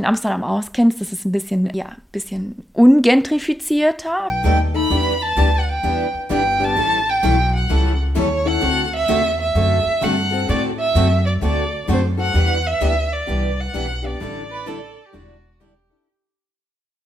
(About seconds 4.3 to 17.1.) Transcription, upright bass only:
4.30 4.43 B1 medium
4.44 4.89 D#2 medium
4.90 5.36 E2 medium
5.36 5.82 D2 medium
5.83 6.11 E2 medium
6.14 muted upright bass stroke soft
6.30 6.75 G1 medium
6.76 7.21 A1 medium
7.23 7.68 B1 medium
7.70 8.15 C#2 medium
8.17 8.61 D#2 medium
8.63 9.07 D2 medium
9.09 9.54 E2 medium
9.55 9.82 F#2 medium
9.85 muted upright bass stroke soft
10.02 10.47 G2 medium
10.49 10.94 A2 medium
10.95 11.40 F#2 medium
11.41 11.86 D2 medium
11.88 12.33 F#2 medium
12.34 12.71 E2 medium
12.81 13.20 D2 medium
13.28 13.67 C2 medium
13.74 14.14 B1 medium
14.21 14.95 A1 medium
15.14 15.88 E1 medium

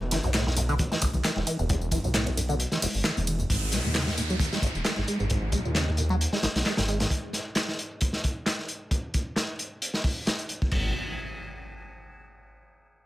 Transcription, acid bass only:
0.12 0.18 E3 medium
0.24 0.30 F#2 medium
0.34 0.44 A2 medium
0.47 0.50 E2 medium
0.57 0.61 F#2 medium
0.69 0.75 D3 loud
0.91 0.97 E3 medium
1.02 1.06 E1 loud
1.24 1.31 E3 medium
1.36 1.40 E2 medium
1.47 1.57 E3 medium
1.59 1.65 E2 medium
1.69 1.76 E2 medium
1.92 1.99 E3 medium
2.04 2.10 F#2 medium
2.14 2.25 A2 medium
2.27 2.30 E2 medium
2.37 2.41 F#2 medium
2.49 2.55 D3 loud
2.72 2.78 E3 medium
2.82 2.86 E1 loud
3.05 3.11 E3 medium
3.17 3.20 E2 medium
3.27 3.37 E3 medium
3.40 3.45 E2 medium
3.50 3.57 G#2 medium
3.73 3.79 G#3 medium
3.85 3.91 A#2 medium
3.95 4.05 C#3 medium
4.08 4.11 G#2 medium
4.18 4.22 A#2 medium
4.30 4.36 F#3 loud
4.53 4.58 G#3 medium
4.63 4.67 G#1 loud
4.85 4.92 G#3 medium
4.98 5.01 G#2 medium
5.08 5.18 G#3 medium
5.20 5.26 G#2 medium
5.30 5.37 G#2 medium
5.53 5.60 G#3 medium
5.65 5.71 A#2 medium
5.75 5.86 C#3 medium
5.88 5.91 G#2 medium
5.98 6.02 A#2 medium
6.10 6.16 F#3 loud
6.33 6.38 G#3 medium
6.43 6.47 G#1 loud
6.66 6.72 G#3 medium
6.78 6.81 G#2 medium
6.88 6.98 G#3 medium
7.00 7.06 G#2 medium

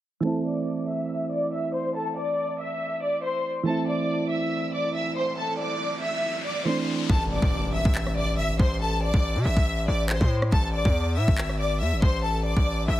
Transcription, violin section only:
0.24 0.43 A4 medium
0.24 0.43 A5 medium
0.45 0.86 D5 medium
0.45 0.86 D6 medium
0.88 1.28 E5 medium
0.88 1.29 E6 medium
1.31 1.50 D5 medium
1.31 1.51 D6 medium
1.52 1.71 E5 medium
1.52 1.72 E6 medium
1.74 1.93 C5 medium
1.74 1.93 C6 medium
1.95 2.15 A4 medium
1.95 2.14 A5 medium
2.17 2.57 D5 medium
2.17 2.57 D6 medium
2.60 3.00 E5 medium
2.60 3.00 E6 medium
3.02 3.22 D5 medium
3.02 3.22 D6 medium
3.24 3.43 C5 medium
3.24 3.43 C6 medium
3.67 3.86 A4 medium
3.67 3.86 A5 medium
3.88 4.28 D5 medium
3.88 4.29 D6 medium
4.31 4.71 E5 medium
4.31 4.72 E6 medium
4.74 4.93 D5 medium
4.74 4.93 D6 medium
4.95 5.14 E5 medium
4.95 5.15 E6 medium
5.17 5.36 C5 medium
5.17 5.36 C6 medium
5.38 5.58 A4 medium
5.38 5.57 A5 medium
5.60 6.00 D5 medium
5.60 6.00 D6 medium
6.03 6.43 E5 medium
6.03 6.43 E6 medium
6.45 6.64 D5 medium
6.45 6.65 D6 medium
6.67 6.86 C5 medium
6.67 6.86 C6 medium
7.09 7.29 A4 medium
7.09 7.29 A5 medium
7.31 7.71 D5 medium
7.31 7.72 D6 medium
7.74 8.14 E5 medium
7.74 8.15 E6 medium
8.17 8.36 D5 medium
8.17 8.36 D6 medium
8.38 8.57 E5 medium
8.38 8.58 E6 medium
8.60 8.79 C5 medium
8.60 8.79 C6 medium
8.81 9.01 A4 medium
8.81 9.00 A5 medium
9.03 9.43 D5 medium
9.03 9.43 D6 medium
9.45 9.86 E5 medium
9.45 9.86 E6 medium
9.88 10.07 D5 medium
9.88 10.08 D6 medium
10.10 10.29 C5 medium
10.10 10.29 C6 medium
10.52 10.72 A4 medium
10.52 10.72 A5 medium
10.74 11.14 D5 medium
10.74 11.15 D6 medium
11.17 11.57 E5 medium
11.17 11.57 E6 medium
11.60 11.79 D5 medium
11.60 11.79 D6 medium
11.81 12.00 E5 medium
11.81 12.01 E6 medium
12.02 12.22 C5 medium
12.02 12.22 C6 medium
12.24 12.43 A4 medium
12.24 12.43 A5 medium
12.45 12.85 D5 medium
12.45 12.86 D6 medium
12.88 12.99 E5 medium
12.88 12.99 E6 medium

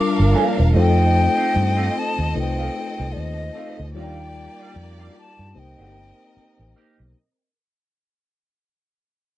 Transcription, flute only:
0.00 0.34 D6 medium
0.80 2.01 G5 loud
1.99 2.38 A5 loud
2.39 3.14 G5 medium
3.13 3.22 D5 medium
3.20 3.81 D#5 loud
4.01 4.89 G5 loud
5.20 5.60 A5 medium
5.59 6.77 G5 medium

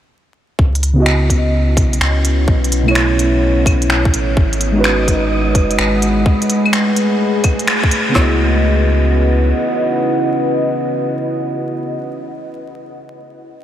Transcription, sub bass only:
0.59 1.78 C#2 loud
1.77 1.99 B1 medium
2.00 2.47 C#2 medium
2.48 4.15 B1 medium
4.14 4.36 A1 medium
4.37 5.56 G#1 loud
5.55 5.77 F#1 medium
5.79 6.25 G#1 medium
8.15 9.53 C#2 medium

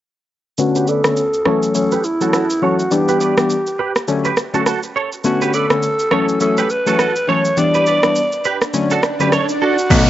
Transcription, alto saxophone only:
0.60 0.90 F#4 medium
0.88 1.75 A4 loud
1.76 2.06 A4 loud
2.05 2.64 E4 loud
2.63 2.94 F#4 medium
2.92 4.08 G4 medium
5.25 5.56 F#4 medium
5.54 6.41 A4 loud
6.42 6.72 A4 loud
6.71 7.31 B4 loud
7.29 7.60 C#5 loud
7.59 8.75 D5 loud
9.63 10.10 F#4 medium

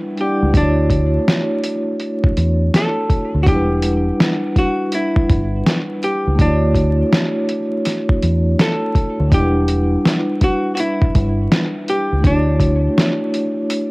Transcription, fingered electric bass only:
0.42 0.53 C#2 medium
0.55 1.17 D2 medium
2.37 2.68 E2 medium
3.34 3.45 D2 medium
3.47 4.10 E1 medium
5.30 5.61 G1 medium
6.27 6.38 C#2 medium
6.40 7.02 D2 loud
8.23 8.54 E2 medium
9.20 9.30 D2 medium
9.32 9.95 E1 loud
11.15 11.47 G1 medium
12.12 12.23 C#2 medium
12.24 12.87 D2 medium

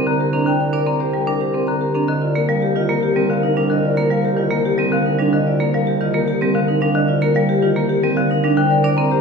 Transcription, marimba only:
0.07 0.23 D3 medium
0.33 0.50 C4 medium
0.46 0.64 D3 medium
0.73 0.91 D4 medium
0.86 1.04 C4 medium
1.14 1.31 G3 medium
1.27 1.45 D4 medium
1.55 1.72 C4 medium
1.68 1.85 D3 medium
1.95 2.12 C4 medium
2.08 2.26 D3 loud
2.35 2.53 A#3 medium
2.49 2.66 G3 loud
2.76 2.93 D#3 medium
2.89 3.07 A#3 medium
3.16 3.34 G3 medium
3.29 3.47 D3 medium
3.57 3.74 G3 medium
3.70 3.88 D3 loud
3.97 4.15 A#3 medium
4.10 4.28 G3 medium
4.37 4.55 D#3 medium
4.51 4.69 A#3 loud
4.78 4.96 G3 medium
4.92 5.10 D3 medium
5.18 5.36 G3 medium
5.33 5.50 D3 loud
5.60 5.77 A#3 medium
5.74 5.91 G3 medium
6.01 6.18 D#3 medium
6.14 6.31 A#3 loud
6.42 6.59 G3 medium
6.55 6.72 D3 loud
6.82 6.99 G3 medium
6.95 7.12 D3 loud
7.22 7.39 A#3 medium
7.36 7.53 G3 loud
7.62 7.80 D#3 medium
7.76 7.94 A#3 loud
8.03 8.21 G3 medium
8.17 8.34 D3 loud
8.44 8.61 G3 medium
8.57 8.75 D3 loud
8.84 9.02 D4 medium
8.98 9.15 C4 loud

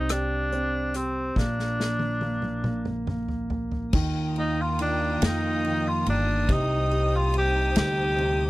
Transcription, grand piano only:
0.00 0.53 C4 medium
0.00 0.10 G4 soft
0.10 0.93 G4 medium
0.53 1.34 C4 soft
0.95 1.35 G4 soft
1.36 1.78 A#3 medium
1.80 2.20 A#3 soft
2.22 2.63 A#3 soft
2.65 3.07 A#3 soft
3.08 3.50 A#3 soft
3.51 3.92 A#3 soft
3.95 4.79 D#3 medium
4.38 5.21 A#3 soft
4.80 5.63 D#3 soft
5.23 6.06 A#3 medium
5.65 6.47 D#3 medium
6.07 6.48 A#3 medium
6.50 7.33 C3 medium
6.92 7.75 G3 medium
7.34 8.17 C3 soft
7.76 8.49 G3 medium
8.19 8.49 C3 medium

